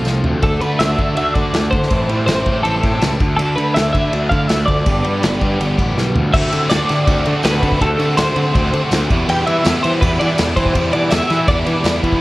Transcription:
Already playing: F2 C3 F3 A3 C4 F4 A4
0.05 C2 F3, snare, tambourine
0.24 D2 A3, floor tom
0.42 D2 D3 A3 D4 F#4 A4, kick, ride
0.61 D3 A3 B4, ride
0.79 D2 D4 E5, snare, ride
0.98 D3 F#4, kick, ride
1.16 D2 D4 E5, ride
1.34 D3 F#4 D5, kick, ride
1.53 D2 A3, snare, ride
1.71 D3 E3 C5, kick, ride
1.82 snare
1.90 A1 A2 E3 A3 C4 E4, kick, ride
2.09 A2 G3, ride
2.26 A1 C4 C5, snare, ride
2.46 A2 G4, kick, ride
2.63 A1 C4 A4, ride
2.83 A2 G4, kick, ride
3.01 C#2 G3, snare, ride
3.20 D2 D3 A3 D4, kick, ride
3.37 D2 D3 A4, ride
3.56 D3 A3 B4, ride
3.74 D2 D4 E5, snare, ride
3.93 D3 E4 E5, kick, ride
4.13 D2 D4, ride
4.29 D3 E4 F5, kick, ride
4.48 D2 A3 E5, snare, ride
4.66 D2 F3 D5, kick, ride
4.85 G1 G2 D3 F3 G3 B3 G4, kick, ride
5.04 G2 G3, ride
5.22 G1 B3, snare, ride
5.41 G2 G4, kick, ride
5.59 G1 B3, ride
5.77 A1 G4, kick, ride
5.96 B1 G3, snare
6.14 D2 F3, floor tom
6.32 D2 D3 A3 C4 E4 F#4 G4 D5 E5 A5, kick, crash
6.51 D3 A3 C4 F#4, ride
6.69 D2 D3 A3 C4 D4 F#4 D5, snare, ride, tambourine
6.88 D3 A3 C4 F#4, snare, ride
7.06 D2 D3 A3 C4 F#4, kick, ride
7.24 D3 A3 C4 F#4, ride
7.43 D2 D3 A3 B3 C4 F#4 B4, snare, ride, tambourine
7.62 D3 A3 C4 F#4, kick, ride
7.72 kick
7.81 D2 D3 A3 C4 F#4 A4, kick, ride
7.99 D3 A3 C4 F#4, ride
8.17 D2 D3 A3 C4 F#4 C5, snare, ride, tambourine
8.36 D3 A3 C4 F#4, ride
8.54 D2 D3 A3 C4 F#4, kick, ride
8.73 D3 A3 C4 F#4, ride
8.91 D2 D3 A3 C4 F#4, snare, ride, tambourine
9.10 E2 B2 E3 G3 B3 E4 E5 D6, kick, ride
9.29 E2 B2 E3 G3 B3 E4 G4 G5, ride
9.47 E2 B2 E3 G3 B3 E4 E5, ride
9.65 E2 B2 E3 G3 B3 E4, snare, ride, tambourine
9.83 E2 B2 E3 G3 B3 C4 E4 C5, ride
10.01 E2 B2 E3 G3 B3 E4 B4, kick, ride
10.19 E2 B2 E3 G3 B3 D4 E4 D5, ride
10.38 E2 B2 E3 G3 B3 E4, snare, ride, tambourine
10.56 E2 B2 E3 G3 B3 C4 E4 C5, kick, ride
10.66 kick
10.75 E2 B2 E3 G3 B3 E4, kick, ride
10.92 E2 B2 E3 G3 B3 D4 E4 D5, ride
11.11 E2 B2 E3 G3 B3 E4 E5, snare, ride, tambourine
11.30 E2 B2 E3 G3 B3 E4, snare, ride
11.47 E2 B2 E3 G3 B3 D4 E4 D5, kick, ride
11.66 E2 B2 E3 G3 B3 E4, ride
11.84 E2 B2 E3 G3 B3 E4, snare, ride, tambourine
12.02 E2 B2 E3 G3 B3 E4, kick, ride
12.12 kick

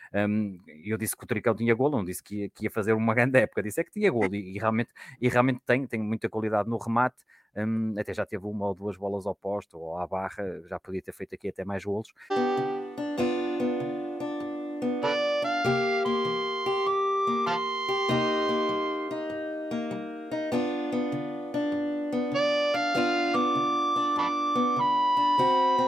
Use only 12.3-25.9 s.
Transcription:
Already playing: G2 D4 F4 G4
12.36 B3
12.57 D3
12.98 D4
13.18 G2 B3 D4 F4
13.60 B3
13.80 D3
14.20 D4
14.40 G2
14.82 B3
15.03 D3 A4 B4 D5
15.42 D4 F5
15.64 C3 A#3 G4
16.05 A#3 C6
16.25 E3
16.66 G4
16.87 G2 D6
17.27 A#3
17.47 E3 F5 A5 C6
17.88 G4
18.08 C3 A#3 D#4 G4
18.49 A#3
18.69 G3
19.11 D#4
19.30 G2
19.71 A#3
19.91 G3
20.31 D#4
20.52 G2 B3 D4 F4
20.92 B3
21.12 D3
21.54 D4
21.72 G2
22.12 B3
22.32 D3 D5
22.74 D4 F5
22.94 G2 B3 D4 F4
23.34 B3 D6
23.55 D3
23.96 D4
24.16 G2 A5 B5 D6
24.55 B3
24.76 D3 B5
25.17 D4
25.38 D3 C4 F#4
25.78 C4

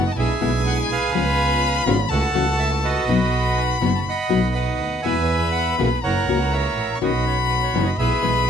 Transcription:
Already playing: F#1 B3 D#4 F#4 F#5
0.07 D#5
0.12 B1 D4 A5
0.16 G#3 E4 G#4 E5 G#5
0.39 B1 B2 D3 G#3 B3 D4 E4
0.67 F#5
0.89 B1 B4 F5 G#5
1.12 C#2 C#3 F3 G#3 B3 C#4 F4 G#4 B5
1.85 G#1 C#3 E3 A3 B3 C#4 F4 F#4 F5
2.09 C#2 A3 E4 F#4 A4 F#5 A5
2.34 C#2 C#3 E3 A3 C#4 E4 F#4
2.59 E5
2.84 F#4 B4 D#5
3.06 B1 B2 F#3 B3 D#4 F#4 B5
3.58 G#5
3.71 F#5
3.81 F#1 B2 F#3 B3 D#4 F#4
3.95 A5
4.09 D#5 F#5 B5
4.29 B1 B2 F#3 B3 D#4 F#4
4.55 B4 D#5 F#5
4.80 D2
5.02 E2 B2 E3 G#3 B3 E4 G#4 B4 E5 G#5 B5
5.52 F#5
5.78 B1 C#3 E3 A#3 B3 C#4 E4 F#4 G#4 E5
6.02 F#1 A#3 E4 F#4 A#4 C#5 F#5 A#5
6.28 C#2 C#3 E3 A#3 C#4 E4 F#4
6.52 A#4 C#5 E5
6.77 A1
6.95 C#6
7.01 B1 B2 D#3 B3 C#4 D#4 F#4 D#5 B5
7.27 C#5
7.49 B4
7.63 C#5
7.73 F#1 B2 E3 G#3 B3 C#4 D#4 E4
7.84 D#5
7.98 B1 G#3 B3 E4 G#4 B4 E5 B5
8.22 B1 B2 E3 G#3 B3 E4

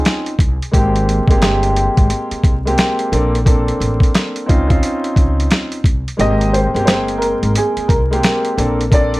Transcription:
Already playing: C4 C#4 D#4 F4 G#4
0.05 snare, closed hi-hat
0.26 closed hi-hat
0.39 C2, kick, closed hi-hat
0.62 closed hi-hat
0.71 G#1 G#3 A#3 C4 G4, kick, closed hi-hat
0.96 closed hi-hat
1.09 closed hi-hat
1.27 G1 G#3 A#3 C4 G4, kick, closed hi-hat
1.41 G#3 A#3 C4 G4, snare, closed hi-hat
1.63 closed hi-hat
1.77 closed hi-hat
1.97 G#1, kick, closed hi-hat
2.10 closed hi-hat
2.31 muted upright bass stroke, closed hi-hat
2.44 C2, kick, closed hi-hat
2.65 G#3 A#3 C4 G4, closed hi-hat
2.78 snare, closed hi-hat
2.99 closed hi-hat
3.12 A#1 A#3 C4 D4 A4, closed hi-hat
3.35 closed hi-hat
3.45 A#3 C4 D4 A4, kick, closed hi-hat
3.68 closed hi-hat
3.80 A1, closed hi-hat
4.00 kick, closed hi-hat
4.15 snare, closed hi-hat
4.36 closed hi-hat
4.46 C#2 C4 C#4 D#4 F4, kick, closed hi-hat
4.68 C4 C#4 D#4 F4, kick, closed hi-hat
4.83 closed hi-hat
5.04 closed hi-hat
5.16 C#2, kick, closed hi-hat
5.40 closed hi-hat
5.51 snare, closed hi-hat
5.72 closed hi-hat
5.84 C2, kick, closed hi-hat
6.08 closed hi-hat
6.17 G#1 G#3 A#3 C4 G4 D#5, closed hi-hat
6.41 closed hi-hat
6.53 C5, closed hi-hat
6.74 G1 G#3 A#3 C4 G4, closed hi-hat
6.86 G#3 A#3 C4 C5 G5, snare, closed hi-hat
7.08 closed hi-hat
7.18 A#4, closed hi-hat
7.43 G#1, closed hi-hat
7.55 G#4, closed hi-hat
7.77 muted upright bass stroke, closed hi-hat
7.88 C2 A#4, kick, closed hi-hat
8.11 G#3 A#3 C4 G4, closed hi-hat
8.23 snare, closed hi-hat
8.45 closed hi-hat
8.57 A#1 A#3 C4 D4 A4, closed hi-hat
8.81 closed hi-hat
8.90 A#3 C4 D4 A4 D5, kick, closed hi-hat
9.14 closed hi-hat

